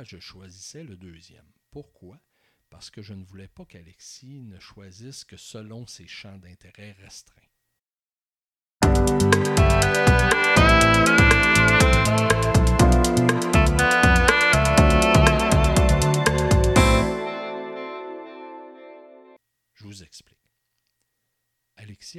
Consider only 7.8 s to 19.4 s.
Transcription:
8.82 G1 D3 G3 B3 D4 G4 B4 D5 B5, kick, closed hi-hat
8.95 closed hi-hat
9.07 closed hi-hat
9.20 G2, closed hi-hat
9.32 cross-stick, closed hi-hat
9.45 closed hi-hat
9.57 G1 A3, kick, closed hi-hat
9.70 closed hi-hat
9.82 B3, closed hi-hat
9.95 closed hi-hat
10.07 B1, kick, closed hi-hat
10.19 closed hi-hat
10.31 D4, cross-stick, closed hi-hat
10.44 closed hi-hat
10.55 A1 E3 A3 C4 E4 A4 C5 E5 C6, kick, closed hi-hat
10.69 closed hi-hat
10.81 A1, closed hi-hat
10.94 closed hi-hat
11.06 D4, closed hi-hat
11.18 A2, kick, closed hi-hat
11.31 cross-stick, closed hi-hat
11.43 closed hi-hat
11.55 A1, closed hi-hat
11.68 closed hi-hat
11.80 C4, kick, closed hi-hat
11.92 A1, closed hi-hat
12.05 A2 A3, closed hi-hat
12.18 closed hi-hat
12.30 A1, cross-stick, closed hi-hat
12.43 closed hi-hat
12.54 A#1, kick, closed hi-hat
12.67 closed hi-hat
12.79 B1 F3 B3 D4 F4 B4 D5 B5, kick, closed hi-hat
12.92 closed hi-hat
13.04 closed hi-hat
13.17 B2, closed hi-hat
13.29 cross-stick, closed hi-hat
13.42 closed hi-hat
13.53 D2 A3, kick, closed hi-hat
13.67 closed hi-hat
13.79 B3, closed hi-hat
13.91 closed hi-hat
14.03 F2, kick, closed hi-hat
14.16 closed hi-hat
14.28 D4, cross-stick, closed hi-hat
14.41 closed hi-hat
14.53 C#2 A3, closed hi-hat
14.65 closed hi-hat
14.76 D2 F#3 A3 C4 D4 F#4 C5 A5, kick, closed hi-hat
14.90 closed hi-hat
15.02 closed hi-hat
15.14 D3, kick, closed hi-hat
15.27 cross-stick, closed hi-hat
15.39 closed hi-hat
15.52 D2, kick, closed hi-hat
15.64 closed hi-hat
15.76 kick, closed hi-hat
15.89 D2, closed hi-hat
16.02 D3, closed hi-hat
16.14 closed hi-hat
16.26 D2, cross-stick, closed hi-hat
16.38 closed hi-hat
16.51 G#1, kick, closed hi-hat
16.64 closed hi-hat
16.76 A1 E3 A3 C4 E4, kick, open hi-hat

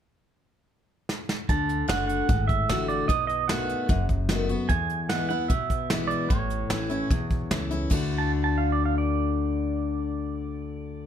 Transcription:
1.09 snare
1.29 snare
1.49 D2 D3 A5, kick, closed hi-hat
1.69 closed hi-hat
1.88 F#1 D3 A3 D4 F#4 F#5, snare, closed hi-hat
2.08 F#5, closed hi-hat
2.29 G#1 A2, kick, closed hi-hat
2.48 E5, kick, closed hi-hat
2.69 A1 D3 A3 D4 F#4, snare, closed hi-hat
2.88 D5, closed hi-hat
3.08 B1 B2 D#5, kick, closed hi-hat
3.27 D#5, closed hi-hat
3.48 D#3 A3 B3 F#4 F#5, snare, closed hi-hat
3.69 closed hi-hat
3.89 F#1 F#2, kick, closed hi-hat
4.09 kick, closed hi-hat
4.29 D#3 A3 B3 F#4, snare, closed hi-hat
4.49 B3 F#4, closed hi-hat
4.69 E2 G#5, kick, closed hi-hat
4.90 closed hi-hat
5.09 E3 G#3 B3 E4 F#5, snare, closed hi-hat
5.29 E4 F#5, closed hi-hat
5.33 B3
5.48 B1 B2 E5, kick, closed hi-hat
5.70 kick, closed hi-hat
5.90 E3 G#3 B3 E4, snare, closed hi-hat
6.08 D5, closed hi-hat
6.29 A1 A2 C#5, kick, closed hi-hat
6.50 closed hi-hat
6.70 A1 E3 A3 C#4 E4, snare, closed hi-hat
6.90 C#4 E4, closed hi-hat
7.10 B1 E2, kick, closed hi-hat
7.30 kick, closed hi-hat
7.51 C#2 E3 A3 C#4 E4, snare, closed hi-hat
7.71 C#4 E4, closed hi-hat
7.90 D2 D3 A3 D4 F#4, kick, crash
8.18 A5
8.44 A5
8.58 F5
8.72 D5
8.85 F5
8.98 D5

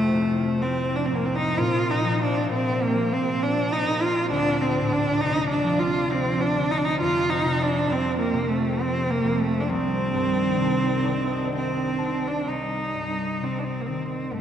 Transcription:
Already playing: F2 A2 C3 F3 A3 C4
0.13 C3
0.62 C4
0.96 D4
1.06 C4
1.11 F2
1.15 A#3
1.25 C4
1.36 D#4
1.55 A#2 C3 C4 F4
1.91 D#4
2.05 F3
2.23 D4
2.49 A#2
2.53 C4
2.83 A#3
2.94 F3
3.13 C4
3.43 D4
3.73 D#4
3.86 A#2
4.01 F4
4.29 D2 C3 F3 D4 D5
4.61 C4
4.76 A2
4.93 D4
5.21 C3 D#4
5.50 D4
5.64 F3
5.79 F4
6.11 C4
6.41 D4
6.55 D3
6.71 D#4
6.78 D4
6.84 D#4
6.99 F2 C3 C4 F4
7.30 D#4
7.45 C3
7.62 D4
7.89 F2 C4
8.19 A#3
8.33 C3
8.48 A3
8.81 C4
9.10 A#3
9.25 F2
9.41 A3
9.60 D4
9.68 C2 C3 D#3 C4 D4
10.14 G2
10.58 C3
11.04 D#3 D5
11.28 D#5
11.53 G5
11.57 C4
11.98 C3 A5
12.27 D4
12.48 C2 D#4
12.94 G2
13.41 C3 C4
13.59 D4
13.64 C4
13.81 A#3
13.86 D#3 C4
14.10 C4
14.32 G2 A3

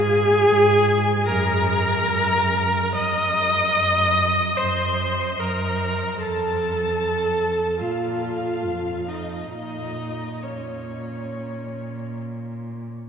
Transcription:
Already playing: G#2 G#4 G#5
0.48 G#2
1.26 F#2 A#4 A#5
2.09 F#2
2.96 F#2 D#5 D#6
3.76 F#2
4.57 F#2 C5 C6
5.39 F#2 A#4 A#5
6.20 F2 A4 A5
7.81 A#2 F4 F5
8.65 F2
9.07 D#4 D#5
9.53 A#2 D#4 D#5
10.42 C#4 C#5

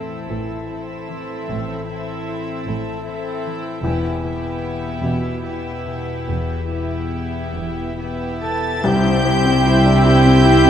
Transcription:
Already playing: A1 A2 E3 C4 E4 A4 E5
0.29 A1 A2 E3 A4
0.69 C4 E4 A4 E5
1.09 E3
1.49 A1 A2
1.88 C4 E4 A4 E5
2.29 E4
2.67 A1 A2 A4
3.06 C4 E4 A4 E5
3.46 E3
3.84 E1 E2 B3 E4 G4 E5
4.23 B2 B3 E4 G4 E5
4.64 E4
5.03 E1 E2 B2 G4
5.44 B3 E4 G4 E5
5.86 B2
6.28 E1 E2
6.71 B3 E4 G4 E5
7.14 E4
7.56 E1 E2 G4
7.99 B3 E4 G4 E5
8.42 B2 A4 A5 A6
8.83 C2 C3 G3 C4 E4 G4 E5 G5 G6
9.03 C4
9.25 E4 C5
9.45 C4 G4
9.66 E4 C5
9.85 D4 E5
10.05 E4 G4 G5 G6
10.26 C4 E5
10.45 E4 C5
10.65 C4

